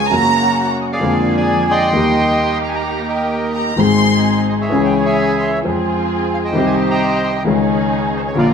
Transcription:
0.10 0.98 F#2 medium
0.10 0.97 C#3 medium
0.10 0.98 F#3 medium
0.10 0.97 A#3 medium
0.10 0.98 A#3 soft
0.10 0.97 C#4 medium
0.10 0.97 F#4 medium
0.10 0.99 F#4 medium
0.10 0.67 A#5 loud
0.81 0.86 D#5 medium
0.92 1.79 G#4 medium
0.92 1.36 D5 medium
0.92 1.34 F5 medium
1.00 1.88 F2 medium
1.00 1.88 D3 soft
1.00 1.88 F3 medium
1.00 1.88 G#3 medium
1.00 1.88 A#3 medium
1.00 1.89 A#3 medium
1.00 1.88 D4 medium
1.00 1.89 F4 medium
1.00 1.89 G#4 medium
1.37 1.90 D5 medium
1.37 1.72 G#5 loud
1.71 2.58 D#5 medium
1.71 2.58 G5 medium
1.71 2.58 C6 loud
1.92 3.69 D#2 medium
1.92 3.69 D#3 medium
1.92 3.69 G3 medium
1.92 3.69 A#3 medium
1.92 3.69 A#3 soft
1.92 3.69 D#4 medium
1.92 3.69 G4 medium
1.92 3.70 G4 medium
2.64 2.70 A#5 medium
2.68 2.75 G#5 medium
2.76 3.09 A#5 medium
3.09 3.74 A#4 medium
3.09 3.74 D#5 medium
3.09 3.52 G5 medium
3.54 3.76 A#5 medium
3.76 4.66 G#1 medium
3.76 4.66 G#2 medium
3.76 4.65 D#3 medium
3.76 4.66 G#3 soft
3.76 4.66 C4 medium
3.76 4.67 C4 soft
3.76 4.66 D#4 medium
3.76 4.66 G#4 medium
3.76 4.67 G#4 medium
3.76 4.36 C6 loud
4.49 4.54 D#5 medium
4.61 5.49 G#4 medium
4.61 5.04 C#5 medium
4.61 4.82 E5 medium
4.69 5.59 C#2 medium
4.69 5.59 C#3 medium
4.69 5.58 E3 medium
4.69 5.58 G#3 soft
4.69 5.58 C#4 medium
4.69 5.59 C#4 medium
4.69 5.58 E4 medium
4.69 5.58 G#4 medium
4.73 5.60 G#4 medium
4.85 4.94 G5 medium
5.05 5.59 C#5 medium
5.05 5.59 E5 medium
5.05 5.39 G#5 loud
5.41 5.51 C6 medium
5.62 6.51 F2 medium
5.62 6.51 F3 medium
5.62 6.50 G#3 medium
5.62 6.50 C4 medium
5.62 6.51 C4 soft
5.62 6.50 F4 medium
5.62 6.50 G#4 medium
5.67 6.52 G#4 medium
6.34 6.38 F5 medium
6.44 7.31 C5 medium
6.44 6.90 D#5 medium
6.44 6.66 G5 medium
6.53 7.42 C2 medium
6.53 7.42 C3 medium
6.53 7.41 D#3 medium
6.53 7.42 G3 medium
6.53 7.41 C4 medium
6.53 7.42 C4 medium
6.53 7.41 D#4 medium
6.53 7.41 G4 medium
6.57 7.43 G4 medium
6.66 6.77 G#5 medium
6.91 7.43 D#5 medium
6.91 7.43 G5 medium
6.91 7.25 A#5 loud
7.24 7.34 C6 medium
7.44 8.33 C#2 medium
7.44 8.33 C#3 medium
7.44 8.32 D#3 medium
7.44 8.33 G#3 soft
7.44 8.32 C#4 medium
7.44 8.33 C#4 medium
7.44 8.32 D#4 medium
7.44 8.33 G#4 medium
7.49 8.34 G#4 medium
8.17 8.21 C5 medium
8.27 8.37 C#5 medium
8.35 8.53 A#1 medium
8.35 8.53 A#2 medium
8.35 8.53 D3 medium
8.35 8.53 F3 medium
8.35 8.53 A#3 medium
8.35 8.53 F4 medium
8.35 8.53 A#4 medium
8.35 8.49 D5 medium
8.39 8.53 F4 medium

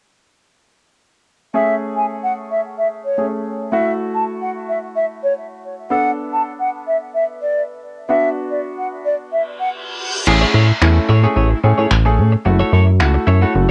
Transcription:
1.54 3.15 A3 medium
1.54 3.15 C#4 medium
1.54 3.15 G#4 medium
1.54 1.75 E5 medium
1.96 2.06 G#5 medium
2.23 2.33 F#5 medium
2.51 2.60 E5 medium
2.78 2.88 E5 medium
3.05 3.26 C#5 medium
3.18 3.71 A3 soft
3.18 3.73 C#4 soft
3.18 3.73 G#4 soft
3.72 5.87 A3 medium
3.72 5.87 E4 medium
3.72 5.87 F#4 medium
3.72 3.93 E5 medium
4.14 4.24 A5 medium
4.42 4.51 F#5 medium
4.69 4.79 E5 medium
4.96 5.06 E5 medium
5.24 5.33 C#5 medium
5.90 8.05 B3 medium
5.90 8.05 D4 medium
5.90 8.05 A4 medium
5.90 6.11 F#5 medium
6.33 6.42 A5 medium
6.60 6.69 F#5 medium
6.87 6.97 E5 medium
7.14 7.24 E5 medium
7.42 7.62 D5 medium
8.09 10.23 B3 medium
8.09 10.23 D4 medium
8.09 10.24 F#4 medium
8.09 8.29 E5 medium
8.51 8.60 D5 medium
8.78 8.88 F#5 medium
9.05 9.15 D5 medium
9.18 reverse cymbal medium
9.33 9.42 E5 medium
9.60 9.69 F#5 medium
10.27 10.45 A1 loud
10.27 10.60 A3 medium
10.27 10.60 C#4 medium
10.27 10.60 G#4 medium
10.27 muted clean electric guitar stroke soft
10.27 crash medium
10.41 10.53 E4 medium
10.41 10.54 G#4 medium
10.41 10.54 C#5 medium
10.54 10.72 A2 loud
10.54 10.72 E4 medium
10.54 10.68 G#4 medium
10.54 10.68 C#5 medium
10.69 muted clean electric guitar stroke soft
10.81 10.99 E2 medium
10.81 11.06 A3 medium
10.81 11.06 C#4 medium
10.81 11.07 E4 loud
10.81 finger snap loud
10.81 muted clean electric guitar stroke soft
10.96 muted clean electric guitar stroke soft
11.09 11.27 A2 medium
11.09 11.23 E4 medium
11.09 11.23 G#4 medium
11.09 11.22 C#5 medium
11.23 11.48 A3 medium
11.23 11.48 C#4 medium
11.23 11.35 E4 medium
11.23 11.48 G#4 loud
11.23 11.35 G#4 medium
11.23 11.36 C#5 medium
11.36 11.54 A1 loud
11.36 11.58 E4 medium
11.36 11.50 G#4 medium
11.36 11.49 C#5 medium
11.51 muted clean electric guitar stroke medium
11.63 11.73 A2 loud
11.63 11.88 A3 medium
11.63 11.88 C#4 medium
11.63 11.88 G#4 medium
11.63 muted clean electric guitar stroke soft
11.78 11.86 A2 medium
11.78 11.89 E4 soft
11.78 11.90 G#4 medium
11.78 11.90 C#5 medium
11.91 12.20 A1 loud
11.91 finger snap loud
11.91 muted clean electric guitar stroke soft
12.05 12.30 A3 medium
12.05 12.30 C#4 medium
12.05 12.30 G#4 medium
12.05 muted clean electric guitar stroke soft
12.18 12.36 A2 medium
12.32 muted clean electric guitar stroke soft
12.45 12.63 F#1 loud
12.45 12.78 A3 medium
12.45 12.78 E4 medium
12.45 12.78 F#4 medium
12.45 muted clean electric guitar stroke soft
12.60 12.71 E4 medium
12.60 12.72 A4 medium
12.60 12.72 C#5 medium
12.72 13.02 F#2 loud
12.72 12.90 E4 medium
12.72 12.87 A4 medium
12.72 12.86 C#5 medium
12.87 muted clean electric guitar stroke soft
13.00 13.18 C#2 medium
13.00 13.25 A3 medium
13.00 13.25 E4 medium
13.00 13.25 F#4 loud
13.00 finger snap loud
13.00 muted clean electric guitar stroke soft
13.14 muted clean electric guitar stroke medium
13.27 13.45 F#2 medium
13.27 13.41 E4 medium
13.27 13.41 A4 medium
13.27 13.40 C#5 medium
13.41 13.66 A3 medium
13.41 13.66 E4 medium
13.41 13.53 E4 soft
13.41 13.66 F#4 medium
13.41 13.54 A4 medium
13.41 13.54 C#5 medium
13.54 13.71 F#1 loud
13.54 muted clean electric guitar stroke soft

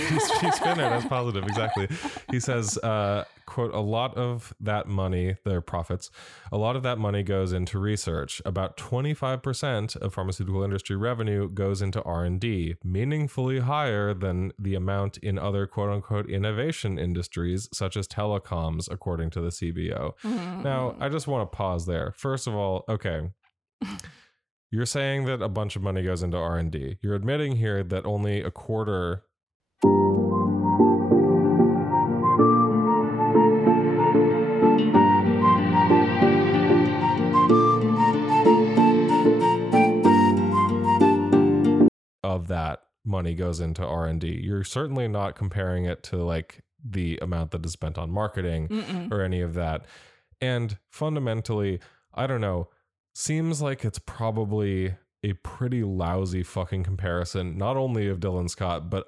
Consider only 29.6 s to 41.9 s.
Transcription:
29.83 32.39 G2 medium
29.83 40.01 A#2 medium
29.83 32.36 F3 medium
29.83 30.42 A#3 medium
29.83 30.42 D4 medium
29.83 30.42 F4 medium
29.83 32.36 G4 medium
29.83 30.42 G4 loud
29.83 30.08 A#5 medium
30.15 30.79 A#3 medium
30.31 30.43 C6 medium
30.47 31.43 D4 medium
30.63 30.75 A#5 medium
30.79 30.92 A#3 medium
30.79 32.06 A#3 medium
30.79 30.93 D4 medium
30.79 30.93 F4 medium
30.79 30.93 G4 medium
30.79 30.91 A5 medium
31.11 32.38 D3 medium
31.11 31.55 A#3 medium
31.11 31.55 D4 medium
31.11 31.55 F4 medium
31.11 31.55 G4 loud
31.43 33.02 D4 medium
31.59 31.72 A#3 medium
31.59 31.72 D4 medium
31.59 31.72 F4 medium
31.59 31.73 G4 medium
31.75 33.66 F3 medium
31.91 32.03 A#5 medium
32.07 32.70 A#3 medium
32.23 32.35 C6 medium
32.38 34.94 A#2 medium
32.38 34.92 D3 medium
32.38 32.97 A#3 medium
32.38 32.97 D4 medium
32.38 32.97 F4 medium
32.38 32.98 A4 loud
32.38 34.92 A4 medium
32.38 32.63 D6 loud
32.71 33.33 A3 medium
32.87 32.99 A#5 medium
33.03 33.98 D4 medium
33.18 33.31 A5 medium
33.34 34.62 A3 medium
33.34 33.48 A#3 medium
33.34 33.48 D4 medium
33.34 33.48 F4 medium
33.34 33.48 A4 medium
33.34 33.47 A#5 medium
33.66 34.30 F3 medium
33.66 34.10 A#3 loud
33.66 34.10 D4 medium
33.66 34.11 F4 medium
33.66 34.11 A4 loud
33.66 33.78 A5 medium
33.98 35.58 D4 medium
33.98 34.10 A#5 medium
34.14 34.58 A#3 medium
34.14 34.58 D4 medium
34.14 34.58 F4 medium
34.14 34.58 A4 medium
34.30 36.85 F3 medium
34.62 34.78 G3 medium
34.62 34.91 A#3 medium
34.62 34.92 D4 medium
34.62 34.92 F4 medium
34.62 34.92 A4 medium
34.62 34.74 A5 medium
34.78 35.00 A3 medium
34.94 37.49 G2 medium
34.94 37.47 F3 medium
34.94 35.53 A#3 medium
34.94 35.53 D4 medium
34.94 35.53 F4 medium
34.94 37.47 G4 medium
34.94 35.53 G4 loud
34.94 35.18 A#5 medium
35.26 35.89 A#3 medium
35.42 35.54 C6 medium
35.58 36.53 D4 medium
35.74 35.86 A#5 medium
35.90 36.03 A#3 medium
35.90 37.17 A#3 medium
35.90 36.03 D4 medium
35.90 36.03 F4 medium
35.90 36.03 G4 medium
35.90 36.02 A5 medium
36.21 37.49 D3 medium
36.21 36.66 A#3 medium
36.21 36.66 D4 medium
36.21 36.66 F4 medium
36.21 36.66 G4 loud
36.54 38.13 D4 medium
36.69 36.83 A#3 medium
36.69 36.83 D4 medium
36.69 36.83 F4 medium
36.69 36.83 G4 medium
36.85 38.77 F3 medium
37.02 37.14 A#5 medium
37.17 37.81 A#3 medium
37.34 37.46 C6 medium
37.49 40.05 A#2 medium
37.49 40.02 D3 medium
37.49 38.08 A#3 medium
37.49 38.08 D4 medium
37.49 38.08 F4 medium
37.49 40.02 A4 medium
37.49 38.08 A4 loud
37.49 37.74 D6 medium
37.81 38.44 A3 medium
37.97 38.10 A#5 medium
38.13 39.09 D4 medium
38.29 38.41 A5 medium
38.45 39.72 A3 medium
38.45 38.59 A#3 medium
38.45 38.59 D4 medium
38.45 38.59 F4 medium
38.45 38.59 A4 medium
38.45 38.57 A#5 medium
38.77 39.40 F3 medium
38.77 39.21 A#3 medium
38.77 39.21 D4 medium
38.77 39.21 F4 medium
38.77 39.21 A4 loud
38.77 38.89 A5 medium
39.09 41.00 D4 medium
39.09 39.21 A#5 medium
39.25 39.69 A#3 medium
39.25 39.69 D4 medium
39.25 39.69 F4 medium
39.25 39.69 A4 medium
39.41 40.36 F3 medium
39.41 39.53 A#5 medium
39.73 40.11 A3 medium
39.73 40.02 A#3 medium
39.73 40.02 D4 medium
39.73 40.02 F4 medium
39.73 40.02 A4 medium
39.73 39.85 G5 medium
40.05 41.88 G2 medium
40.05 40.63 A#3 medium
40.05 40.63 D4 medium
40.05 40.64 F4 medium
40.05 40.64 G4 loud
40.05 40.29 A#5 loud
40.37 41.88 F3 medium
40.53 40.65 C6 medium
40.69 41.64 A#3 medium
40.85 40.97 A#5 medium
41.00 41.14 A#3 medium
41.00 41.14 D4 medium
41.00 41.88 D4 medium
41.00 41.14 F4 medium
41.00 41.14 G4 medium
41.00 41.13 A5 medium
41.32 41.88 D3 medium
41.32 41.76 A#3 loud
41.32 41.76 D4 medium
41.32 41.77 F4 medium
41.32 41.77 G4 loud
41.64 41.88 A#3 medium
41.80 41.88 A#3 medium
41.80 41.88 D4 medium
41.80 41.88 F4 medium
41.80 41.88 G4 medium

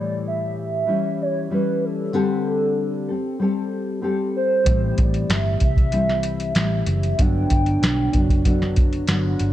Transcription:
0.00 0.88 A2 medium
0.00 0.85 E3 medium
0.00 0.87 G3 medium
0.00 0.88 E4 medium
0.00 0.26 D5 medium
0.28 0.56 E5 medium
0.59 1.23 E5 medium
0.86 1.49 E3 medium
0.86 1.51 G3 medium
0.86 1.51 C#4 medium
0.86 1.51 E4 medium
1.22 1.52 C#5 loud
1.50 2.12 E3 medium
1.50 2.13 G3 medium
1.50 2.13 C#4 medium
1.50 2.14 E4 medium
1.50 1.86 B4 medium
1.85 2.47 A4 medium
2.13 3.08 D3 medium
2.13 3.11 G3 medium
2.13 3.11 C4 medium
2.13 3.10 G4 medium
2.13 3.08 A4 medium
2.48 3.06 A4 medium
3.08 3.40 C4 soft
3.08 3.40 G4 soft
3.08 3.40 A4 medium
3.39 4.01 G3 medium
3.39 4.02 C4 medium
3.39 4.03 G4 medium
3.39 4.04 A4 medium
4.02 4.66 G3 medium
4.02 4.67 C4 medium
4.02 4.67 G4 medium
4.02 4.70 A4 medium
4.36 5.03 C5 medium
4.64 4.92 A1 medium
4.64 5.92 A2 medium
4.64 5.90 E3 medium
4.64 5.92 G3 medium
4.64 5.92 C4 medium
4.64 kick loud
4.64 closed hi-hat medium
4.68 5.93 E4 medium
4.98 5.24 A1 medium
4.98 5.33 D5 medium
4.98 kick medium
4.98 closed hi-hat medium
5.14 closed hi-hat soft
5.30 5.55 G1 loud
5.30 5.62 E5 medium
5.30 snare loud
5.30 closed hi-hat medium
5.60 6.52 C2 medium
5.60 kick medium
5.60 closed hi-hat medium
5.64 6.54 E5 medium
5.77 kick medium
5.77 closed hi-hat soft
5.91 6.54 E3 medium
5.91 6.56 G3 soft
5.91 6.55 C4 medium
5.91 6.56 E4 medium
5.91 closed hi-hat medium
6.09 snare soft
6.23 closed hi-hat medium
6.40 closed hi-hat soft
6.55 6.81 A1 medium
6.55 7.18 E3 medium
6.55 7.18 G3 medium
6.55 7.19 C4 medium
6.55 7.19 E4 medium
6.55 snare loud
6.55 closed hi-hat medium
6.59 7.23 E5 medium
6.86 7.13 F#1 medium
6.86 closed hi-hat medium
7.03 closed hi-hat soft
7.18 7.45 G1 medium
7.18 8.13 G2 medium
7.18 8.14 D3 medium
7.18 8.14 F#3 medium
7.18 8.13 B3 medium
7.18 8.11 D4 medium
7.18 8.47 G5 loud
7.18 kick loud
7.18 closed hi-hat loud
7.50 7.76 G1 medium
7.50 kick medium
7.50 closed hi-hat medium
7.66 closed hi-hat soft
7.82 8.08 B1 medium
7.82 snare loud
7.82 closed hi-hat medium
8.13 9.05 F#1 medium
8.13 8.44 F#3 soft
8.13 8.45 B3 soft
8.13 8.45 D4 medium
8.13 kick medium
8.13 closed hi-hat medium
8.29 kick medium
8.29 closed hi-hat soft
8.44 9.07 D3 medium
8.44 9.08 F#3 medium
8.44 9.08 B3 medium
8.44 9.09 D4 medium
8.44 kick medium
8.44 closed hi-hat medium
8.62 snare soft
8.76 kick medium
8.76 closed hi-hat medium
8.93 closed hi-hat soft
9.07 9.34 G1 medium
9.07 9.52 D3 medium
9.07 9.52 F#3 medium
9.07 9.52 B3 medium
9.07 9.52 D4 medium
9.07 snare loud
9.07 closed hi-hat medium
9.39 9.52 G1 medium
9.39 closed hi-hat medium

